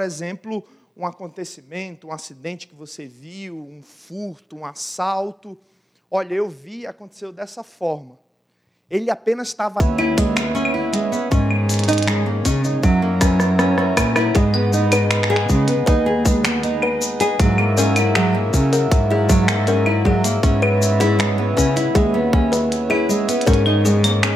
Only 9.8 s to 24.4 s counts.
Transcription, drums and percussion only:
9.80 kick loud
9.80 cabasa soft
9.99 claves medium
10.18 kick loud
10.18 closed hi-hat medium
10.18 cabasa medium
10.37 finger snap medium
10.37 cabasa soft
10.56 cabasa soft
10.65 claves medium
10.94 closed hi-hat medium
11.13 cabasa soft
11.32 kick loud
11.32 cabasa soft
11.51 claves medium
11.69 closed hi-hat soft
11.69 cabasa medium
11.74 closed hi-hat soft
11.79 closed hi-hat medium
11.84 closed hi-hat medium
11.89 closed hi-hat medium
11.89 cabasa soft
11.93 closed hi-hat medium
11.98 closed hi-hat medium
12.03 closed hi-hat medium
12.08 finger snap medium
12.08 cabasa soft
12.45 kick medium
12.45 closed hi-hat medium
12.45 cabasa medium
12.64 cabasa soft
12.83 kick loud
12.83 cabasa soft
13.21 kick loud
13.21 cross-stick medium
13.21 closed hi-hat medium
13.21 cabasa medium
13.40 cross-stick medium
13.40 cabasa soft
13.59 cross-stick medium
13.59 cabasa soft
13.78 cross-stick medium
13.97 kick medium
13.97 cross-stick medium
13.97 closed hi-hat medium
13.97 cabasa medium
13.97 claves medium
14.16 cross-stick medium
14.16 cabasa soft
14.16 claves medium
14.35 kick loud
14.35 closed hi-hat soft
14.35 cabasa soft
14.54 claves medium
14.73 cabasa medium
14.92 closed hi-hat medium
14.92 cabasa soft
14.92 claves medium
15.11 finger snap medium
15.11 closed hi-hat soft
15.11 cabasa soft
15.23 finger snap medium
15.36 finger snap medium
15.49 kick medium
15.49 cabasa medium
15.68 closed hi-hat medium
15.68 cabasa soft
15.87 kick loud
15.87 closed hi-hat soft
15.87 cabasa soft
16.26 kick loud
16.26 cabasa medium
16.45 finger snap medium
16.45 closed hi-hat medium
16.45 cabasa soft
16.63 closed hi-hat soft
16.63 cabasa soft
16.82 claves medium
17.02 cabasa medium
17.20 closed hi-hat medium
17.20 cabasa soft
17.40 kick loud
17.40 closed hi-hat soft
17.40 cabasa soft
17.58 claves medium
17.77 cabasa medium
17.96 closed hi-hat medium
17.96 cabasa soft
17.96 claves medium
18.15 finger snap medium
18.15 closed hi-hat soft
18.15 cabasa soft
18.54 kick medium
18.54 cabasa medium
18.73 closed hi-hat medium
18.73 cabasa soft
18.92 kick loud
18.92 closed hi-hat soft
18.92 cabasa soft
19.29 kick loud
19.29 cabasa medium
19.48 finger snap medium
19.48 closed hi-hat medium
19.48 cabasa soft
19.67 closed hi-hat soft
19.67 cabasa soft
19.86 claves medium
20.05 kick medium
20.24 closed hi-hat medium
20.24 cabasa medium
20.43 kick loud
20.43 closed hi-hat soft
20.43 cabasa soft
20.63 claves medium
20.82 cabasa medium
21.01 closed hi-hat medium
21.01 cabasa soft
21.20 finger snap medium
21.20 closed hi-hat soft
21.20 cabasa soft
21.57 kick medium
21.57 cabasa medium
21.77 closed hi-hat medium
21.77 cabasa soft
21.95 kick loud
21.95 closed hi-hat soft
21.95 cabasa soft
22.33 kick loud
22.53 closed hi-hat medium
22.53 cabasa soft
22.72 closed hi-hat soft
22.72 cabasa soft
22.91 claves medium
23.10 cabasa medium
23.29 closed hi-hat medium
23.29 cabasa soft
23.41 closed hi-hat soft
23.47 kick loud
23.47 closed hi-hat soft
23.47 cabasa soft
23.53 closed hi-hat soft
23.66 claves medium
23.85 cabasa medium
24.04 closed hi-hat medium
24.04 cabasa soft
24.04 claves medium
24.23 finger snap medium
24.23 closed hi-hat soft
24.23 cabasa soft

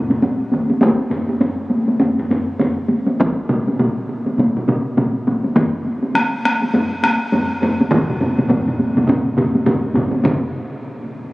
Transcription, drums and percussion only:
0.10 taiko low-mid medium
0.10 taiko mid medium
0.10 taiko high soft
0.22 taiko high medium
0.52 taiko medium
0.52 taiko high medium
0.70 taiko high medium
0.81 taiko loud
0.81 taiko high medium
1.10 taiko low-mid loud
1.10 taiko high medium
1.29 taiko high medium
1.41 taiko low-mid medium
1.41 taiko high medium
1.71 taiko high medium
1.88 taiko high medium
2.00 taiko low-mid medium
2.00 taiko high medium
2.19 taiko low-mid medium
2.31 taiko low-mid medium
2.31 taiko high medium
2.60 taiko low-mid medium
2.60 taiko high medium
2.88 taiko high medium
3.08 taiko high medium
3.20 taiko loud
3.20 taiko high medium
3.49 taiko mid loud
3.49 taiko high medium
3.67 taiko high medium
3.79 taiko mid loud
3.79 taiko high medium
4.09 taiko high medium
4.26 taiko high medium
4.38 taiko mid medium
4.38 taiko high medium
4.57 taiko mid medium
4.68 taiko mid loud
4.68 taiko high medium
4.98 taiko mid loud
4.98 taiko high medium
5.27 taiko medium
5.27 taiko high medium
5.44 taiko high medium
5.56 taiko loud
5.56 taiko low-mid loud
5.56 taiko high medium
5.85 taiko high soft
6.03 taiko high medium
6.15 taiko rim medium
6.15 taiko high medium
6.45 taiko rim medium
6.45 taiko high medium
6.62 taiko high medium
6.74 taiko low-mid loud
6.74 taiko high medium
7.03 taiko rim medium
7.03 taiko high medium
7.32 taiko low-mid loud
7.32 taiko high medium
7.62 taiko low-mid loud
7.62 taiko high medium
7.81 taiko high medium
7.91 taiko loud
7.91 taiko low-mid medium
7.91 taiko mid medium
7.91 taiko high medium
8.09 taiko low-mid medium
8.09 taiko mid medium
8.21 taiko low-mid medium
8.21 taiko mid medium
8.21 taiko high medium
8.38 taiko low-mid medium
8.38 taiko mid medium
8.38 taiko high medium
8.49 taiko medium
8.49 taiko low-mid medium
8.49 taiko mid medium
8.49 taiko high medium
8.67 taiko low-mid medium
8.67 taiko mid medium
8.80 taiko high medium
8.97 taiko low-mid medium
8.97 taiko mid medium
8.97 taiko high medium
9.07 taiko low-mid loud
9.07 taiko mid loud
9.07 taiko high medium
9.37 taiko low-mid loud
9.37 taiko mid loud
9.37 taiko high medium
9.55 taiko high medium
9.66 taiko low-mid loud
9.66 taiko mid loud
9.66 taiko high medium
9.94 taiko medium
9.94 taiko low-mid medium
9.94 taiko mid medium
9.94 taiko high medium
10.11 taiko high medium
10.24 taiko medium
10.24 taiko low-mid loud
10.24 taiko mid loud
10.24 taiko high medium

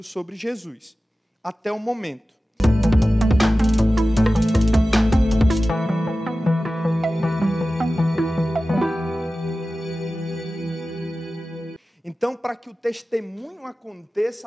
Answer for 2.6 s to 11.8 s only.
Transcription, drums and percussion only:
2.64 kick loud
2.64 closed hi-hat medium
2.83 closed hi-hat medium
2.93 kick loud
3.02 closed hi-hat medium
3.21 closed hi-hat medium
3.31 kick medium
3.40 snare loud
3.40 clap medium
3.40 closed hi-hat medium
3.59 closed hi-hat soft
3.64 closed hi-hat medium
3.69 closed hi-hat medium
3.74 closed hi-hat medium
3.78 closed hi-hat medium
3.98 closed hi-hat medium
4.17 closed hi-hat medium
4.26 cross-stick loud
4.36 closed hi-hat medium
4.42 closed hi-hat medium
4.48 closed hi-hat medium
4.55 cross-stick medium
4.55 closed hi-hat medium
4.61 closed hi-hat medium
4.68 closed hi-hat medium
4.74 kick loud
4.74 closed hi-hat medium
4.93 snare loud
4.93 clap medium
4.93 closed hi-hat medium
5.12 kick loud
5.12 closed hi-hat medium
5.31 closed hi-hat medium
5.41 kick loud
5.50 closed hi-hat soft
5.50 open hi-hat medium
5.57 closed hi-hat medium
5.63 closed hi-hat medium

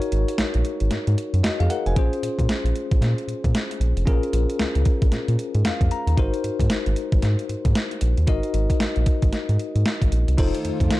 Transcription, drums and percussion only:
0.02 closed hi-hat soft
0.12 closed hi-hat medium
0.28 closed hi-hat medium
0.38 snare loud
0.38 closed hi-hat medium
0.54 closed hi-hat soft
0.65 closed hi-hat medium
0.80 closed hi-hat medium
0.91 snare medium
0.91 closed hi-hat medium
1.07 closed hi-hat soft
1.18 closed hi-hat medium
1.34 closed hi-hat soft
1.44 snare loud
1.44 closed hi-hat medium
1.60 closed hi-hat soft
1.70 closed hi-hat medium
1.86 closed hi-hat soft
1.96 kick loud
1.96 closed hi-hat medium
2.13 closed hi-hat soft
2.23 closed hi-hat medium
2.39 kick medium
2.39 closed hi-hat medium
2.49 snare loud
2.49 closed hi-hat medium
2.66 closed hi-hat soft
2.76 closed hi-hat medium
2.91 kick loud
2.91 closed hi-hat soft
3.02 snare medium
3.02 closed hi-hat medium
3.18 closed hi-hat soft
3.29 closed hi-hat medium
3.44 kick medium
3.44 closed hi-hat medium
3.55 snare loud
3.55 closed hi-hat medium
3.71 closed hi-hat soft
3.81 closed hi-hat medium
3.97 closed hi-hat soft
4.07 kick loud
4.07 closed hi-hat medium
4.23 closed hi-hat medium
4.33 closed hi-hat medium
4.50 closed hi-hat medium
4.59 snare loud
4.59 closed hi-hat medium
4.75 closed hi-hat soft
4.85 kick loud
4.85 closed hi-hat medium
5.02 kick loud
5.02 closed hi-hat soft
5.12 snare medium
5.12 closed hi-hat medium
5.28 closed hi-hat soft
5.39 closed hi-hat medium
5.55 closed hi-hat soft
5.65 snare loud
5.65 closed hi-hat medium
5.81 kick medium
5.81 closed hi-hat medium
5.91 closed hi-hat medium
6.07 closed hi-hat soft
6.17 kick loud
6.17 closed hi-hat medium
6.34 closed hi-hat medium
6.44 closed hi-hat medium
6.60 kick medium
6.60 closed hi-hat medium
6.70 snare loud
6.70 closed hi-hat medium
6.86 closed hi-hat soft
6.96 closed hi-hat medium
7.12 kick loud
7.12 closed hi-hat medium
7.22 snare medium
7.22 closed hi-hat medium
7.39 closed hi-hat soft
7.49 closed hi-hat medium
7.65 kick medium
7.65 closed hi-hat medium
7.75 snare loud
7.75 closed hi-hat medium
7.91 closed hi-hat soft
8.01 closed hi-hat medium
8.18 closed hi-hat soft
8.27 kick loud
8.27 closed hi-hat medium
8.43 closed hi-hat medium
8.54 closed hi-hat medium
8.70 kick medium
8.70 closed hi-hat medium
8.80 snare loud
8.80 closed hi-hat medium
8.96 closed hi-hat soft
9.06 kick medium
9.06 closed hi-hat medium
9.22 kick loud
9.22 closed hi-hat medium
9.33 snare medium
9.33 closed hi-hat medium
9.49 closed hi-hat soft
9.59 closed hi-hat medium
9.76 closed hi-hat soft
9.86 snare loud
9.86 closed hi-hat medium
10.02 kick medium
10.02 closed hi-hat soft
10.12 closed hi-hat medium
10.28 closed hi-hat soft
10.38 kick loud
10.38 closed hi-hat medium
10.38 crash medium
10.55 closed hi-hat medium
10.65 closed hi-hat medium
10.80 kick medium
10.80 closed hi-hat medium
10.91 snare loud
10.91 closed hi-hat medium

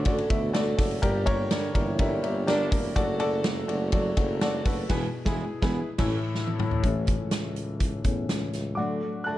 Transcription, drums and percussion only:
0.05 kick medium
0.05 ride medium
0.18 ride soft
0.30 kick medium
0.30 ride medium
0.54 snare loud
0.54 ride medium
0.78 kick loud
0.78 snare soft
0.78 open hi-hat medium
0.78 ride medium
0.91 ride soft
1.03 kick medium
1.03 hi-hat pedal medium
1.03 ride medium
1.26 kick loud
1.26 ride medium
1.51 snare loud
1.51 ride medium
1.75 kick medium
1.75 ride medium
1.99 kick medium
1.99 ride medium
2.24 ride medium
2.48 snare medium
2.48 ride medium
2.72 kick loud
2.72 open hi-hat medium
2.72 ride medium
2.96 kick medium
2.96 hi-hat pedal medium
2.96 ride medium
3.20 ride medium
3.44 snare loud
3.44 ride medium
3.69 ride medium
3.92 kick medium
3.92 ride medium
4.17 kick medium
4.17 ride medium
4.41 snare loud
4.41 ride medium
4.65 kick loud
4.65 snare soft
4.65 open hi-hat medium
4.65 ride medium
4.89 kick medium
4.89 snare medium
4.89 crash medium
5.26 kick medium
5.26 snare loud
5.62 kick loud
5.62 snare loud
5.98 kick loud
5.98 snare loud
5.98 crash medium
6.35 snare medium
6.47 high tom medium
6.59 mid tom loud
6.71 floor tom medium
6.83 kick loud
6.83 closed hi-hat medium
7.07 kick medium
7.07 closed hi-hat medium
7.31 snare loud
7.31 closed hi-hat medium
7.56 closed hi-hat medium
7.80 kick medium
7.80 closed hi-hat medium
8.04 kick medium
8.04 closed hi-hat medium
8.29 snare loud
8.29 closed hi-hat medium
8.53 snare soft
8.53 closed hi-hat medium

